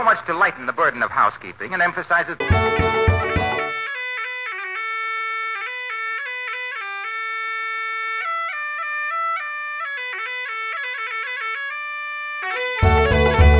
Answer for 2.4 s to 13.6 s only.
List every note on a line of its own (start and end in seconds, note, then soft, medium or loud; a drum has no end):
2.40 2.52 E3 soft
2.40 2.53 C#4 soft
2.40 2.52 G4 medium
2.48 2.67 A2 medium
2.48 2.78 A4 medium
2.48 2.52 C#5 medium
2.48 bodhran medium
2.52 2.68 D3 medium
2.52 2.68 A3 medium
2.52 2.66 F#4 medium
2.52 2.77 A4 medium
2.66 2.81 A3 soft
2.66 2.80 F#4 soft
2.66 bodhran medium
2.70 2.80 D3 soft
2.77 2.96 A2 medium
2.77 3.08 A4 medium
2.77 2.80 B4 medium
2.77 bodhran medium
2.81 2.96 D3 medium
2.81 2.96 A3 loud
2.81 2.95 F#4 medium
2.81 3.11 A4 medium
2.94 3.10 A3 soft
2.94 3.09 F#4 soft
2.94 bodhran medium
2.99 3.09 D3 soft
3.08 3.24 A2 soft
3.08 3.25 D3 soft
3.08 3.25 A3 medium
3.08 3.20 D5 medium
3.08 3.53 D5 medium
3.08 bodhran medium
3.12 3.23 F#4 medium
3.20 3.30 F#4 medium
3.20 3.37 F#4 soft
3.20 3.24 E5 medium
3.20 bodhran medium
3.26 3.37 D3 soft
3.26 3.38 A3 soft
3.26 3.36 A4 medium
3.36 3.53 A2 medium
3.36 3.54 D3 medium
3.36 3.53 A3 medium
3.36 3.59 B4 loud
3.36 bodhran medium
3.40 3.51 F#4 medium
3.52 3.67 D3 soft
3.52 3.67 A3 soft
3.52 3.66 F#4 medium
3.52 bodhran medium
3.59 3.66 A4 medium
3.66 3.87 A4 medium
3.87 3.95 C#5 medium
3.95 4.18 B4 medium
4.18 4.24 A4 medium
4.24 4.46 B4 medium
4.46 4.52 A4 medium
4.52 4.59 F#4 medium
4.59 4.64 G4 medium
4.64 4.75 F#4 medium
4.75 4.81 A4 medium
4.81 5.55 A4 medium
5.55 5.61 G4 medium
5.61 5.67 A4 medium
5.67 5.90 B4 medium
5.90 5.96 A4 medium
5.96 6.19 A4 medium
6.19 6.26 C#5 medium
6.26 6.48 B4 medium
6.48 6.53 A4 medium
6.53 6.72 B4 medium
6.72 6.76 C#5 medium
6.76 6.81 A4 medium
6.81 7.04 G4 medium
7.04 7.11 A4 medium
7.11 8.21 A4 medium
8.21 8.49 E5 medium
8.21 8.25 F#5 medium
8.49 8.53 F#5 medium
8.53 8.79 D5 medium
8.79 8.83 E5 medium
8.83 9.11 D5 medium
9.11 9.37 E5 medium
9.36 9.80 D5 medium
9.36 9.40 F#5 medium
9.80 9.85 E5 medium
9.85 9.97 C#5 medium
9.97 10.13 B4 medium
10.13 10.19 F#4 medium
10.19 10.26 A4 medium
10.26 10.45 B4 medium
10.45 10.54 A4 medium
10.45 10.49 C#5 medium
10.54 10.73 A4 medium
10.73 10.84 C#5 medium
10.73 10.77 E5 medium
10.84 10.94 B4 medium
10.94 10.98 C#5 medium
10.98 11.07 A4 medium
11.07 11.11 B4 medium
11.11 11.24 A4 medium
11.24 11.36 B4 medium
11.24 11.27 C#5 medium
11.36 11.41 C#5 medium
11.41 11.55 A4 medium
11.55 11.70 C#5 medium
11.70 12.43 D5 medium
12.42 12.54 F#4 medium
12.42 12.51 F#4 medium
12.51 12.57 A4 medium
12.55 12.75 B4 medium
12.55 12.79 B4 medium
12.77 12.82 A4 medium
12.77 12.84 A4 medium
12.82 13.05 D2 medium
12.82 12.97 A2 medium
12.82 12.98 D3 medium
12.82 12.98 A3 medium
12.82 12.96 F#4 loud
12.82 13.03 A4 medium
12.82 13.06 A4 medium
12.82 bodhran medium
12.90 bodhran soft
12.97 13.11 D3 soft
12.97 13.11 A3 soft
12.97 13.11 F#4 soft
12.97 bodhran medium
13.05 13.13 C#5 medium
13.05 13.13 C#5 loud
13.11 13.33 D2 loud
13.11 13.26 A2 medium
13.11 13.27 D3 medium
13.11 13.26 A3 medium
13.11 13.24 F#4 medium
13.11 13.35 B4 medium
13.11 13.31 B4 medium
13.11 bodhran medium
13.19 bodhran soft
13.25 13.38 D3 soft
13.25 13.39 A3 soft
13.25 13.39 F#4 medium
13.25 bodhran medium
13.31 13.41 A4 medium
13.31 13.41 A4 loud
13.31 13.34 C#5 loud
13.38 13.59 D2 loud
13.38 13.54 A2 medium
13.38 13.55 D3 medium
13.38 13.54 A3 medium
13.38 13.53 F#4 medium
13.38 13.59 B4 medium
13.38 bodhran medium
13.54 13.59 A3 medium
13.54 13.59 F#4 medium
13.54 bodhran medium